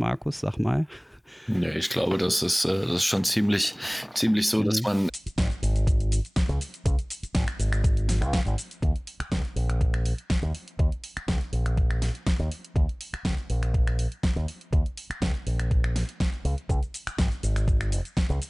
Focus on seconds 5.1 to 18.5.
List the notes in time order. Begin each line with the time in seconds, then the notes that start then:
5.14 open hi-hat, shaker
5.26 muted fingered electric bass stroke, closed hi-hat, shaker
5.38 G#1, kick, snare, closed hi-hat, shaker
5.51 closed hi-hat, shaker
5.62 G#1, open hi-hat, shaker
5.76 closed hi-hat, shaker
5.87 kick, closed hi-hat, shaker
6.00 closed hi-hat, shaker
6.12 open hi-hat, shaker
6.25 closed hi-hat, shaker
6.36 kick, snare, closed hi-hat, shaker
6.49 C#2, closed hi-hat, shaker
6.61 open hi-hat, shaker
6.74 closed hi-hat, shaker
6.85 C#2, kick, closed hi-hat, shaker
6.99 closed hi-hat, shaker
7.10 open hi-hat, shaker
7.23 muted fingered electric bass stroke, closed hi-hat, shaker
7.35 G#1, kick, snare, closed hi-hat, shaker
7.48 finger snap, closed hi-hat, shaker
7.59 G#1, open hi-hat, shaker
7.73 finger snap, closed hi-hat, shaker
7.84 kick, closed hi-hat, shaker
7.97 closed hi-hat, shaker
8.09 snare, open hi-hat, shaker
8.21 C#2, finger snap, closed hi-hat, shaker
8.33 kick, snare, closed hi-hat, shaker
8.46 G#1, closed hi-hat, shaker
8.58 open hi-hat, shaker
8.71 closed hi-hat, shaker
8.82 D#2, kick, closed hi-hat
8.96 closed hi-hat
9.07 open hi-hat
9.20 finger snap, muted fingered electric bass stroke, closed hi-hat
9.32 C#2, kick, snare, closed hi-hat
9.45 closed hi-hat
9.56 A#1, open hi-hat
9.70 finger snap, closed hi-hat
9.81 kick, closed hi-hat
9.94 finger snap, closed hi-hat
10.06 open hi-hat
10.18 closed hi-hat
10.30 kick, snare, closed hi-hat
10.43 D#2, closed hi-hat
10.55 open hi-hat
10.68 closed hi-hat
10.79 D#2, kick, closed hi-hat
10.92 closed hi-hat
11.04 open hi-hat
11.17 finger snap, muted fingered electric bass stroke, closed hi-hat
11.28 C#2, kick, snare, closed hi-hat
11.41 closed hi-hat
11.53 A#1, open hi-hat
11.66 finger snap, closed hi-hat
11.77 kick, closed hi-hat
11.91 finger snap, closed hi-hat
12.02 snare, open hi-hat
12.15 closed hi-hat
12.27 kick, snare, closed hi-hat
12.39 D#2, closed hi-hat
12.52 open hi-hat
12.65 closed hi-hat
12.76 D#2, kick, closed hi-hat
12.89 closed hi-hat
13.01 open hi-hat
13.13 finger snap, muted fingered electric bass stroke, closed hi-hat
13.25 C#2, kick, snare, closed hi-hat
13.38 closed hi-hat
13.50 A#1, open hi-hat
13.63 finger snap, closed hi-hat
13.74 kick, closed hi-hat
13.88 finger snap, closed hi-hat
13.99 open hi-hat
14.12 closed hi-hat
14.23 kick, snare, closed hi-hat
14.36 D#2, closed hi-hat
14.48 open hi-hat
14.61 closed hi-hat
14.73 D#2, kick, closed hi-hat
14.86 closed hi-hat
14.97 open hi-hat
15.10 finger snap, muted fingered electric bass stroke, closed hi-hat
15.22 C#2, kick, snare, closed hi-hat
15.35 closed hi-hat
15.46 A#1, open hi-hat
15.59 finger snap, closed hi-hat
15.71 kick, closed hi-hat
15.84 finger snap, closed hi-hat
15.96 snare, open hi-hat
16.09 closed hi-hat
16.20 kick, snare, closed hi-hat
16.34 closed hi-hat
16.45 C#2, open hi-hat
16.58 closed hi-hat
16.69 C#2, kick, closed hi-hat, shaker
16.83 closed hi-hat, shaker
16.94 open hi-hat, shaker
17.07 finger snap, muted fingered electric bass stroke, closed hi-hat, shaker
17.18 G#1, kick, snare, closed hi-hat, shaker
17.32 closed hi-hat, shaker
17.43 G#1, open hi-hat, shaker
17.56 finger snap, closed hi-hat, shaker
17.68 kick, closed hi-hat, shaker
17.81 finger snap, closed hi-hat, shaker
17.92 open hi-hat, shaker
18.05 closed hi-hat, shaker
18.17 kick, snare, closed hi-hat, shaker
18.30 C#2, closed hi-hat, shaker
18.42 open hi-hat, shaker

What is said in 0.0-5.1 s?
Markus? Sag mal. Ja, ich glaube, das ist, äh, das ist schon ziemlich, ziemlich so, dass mhm. man